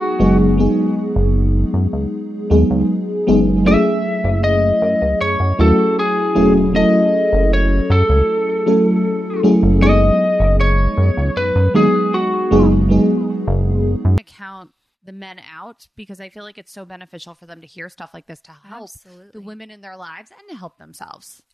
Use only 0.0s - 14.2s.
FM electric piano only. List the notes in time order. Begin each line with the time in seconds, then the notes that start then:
Already playing: F#3 G#3 B3 D#4 G#4
0.19 F#3 G#3 B3 D#4 G#4
0.57 F#3 G#3 B3 D#4 G#4
2.50 F#3 G#3 B3 D#4 G#4
3.27 F#3 G#3 B3 D#4 G#4
3.65 F#3 A3 C#4 E4 G#4
5.58 F#3 A3 C#4 E4 F#4
6.35 F#3 A3 C#4 E4 G#4
6.73 F#3 A3 C#4 E4 A4
8.66 F#3 A3 C#4 E4 A4
9.43 F#3 A3 C#4 E4 G#4
9.81 F#3 G#3 B3 D#4 G#4
11.74 F#3 G#3 B3 D#4 G#4
12.51 F#3 G#3 B3 D#4 G#4
12.89 F#3 G#3 B3 D#4 G#4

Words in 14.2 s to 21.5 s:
to count the men out because I feel like it's so beneficial for them to hear stuff like this to help Absolutely. the women in their lives and to help themselves.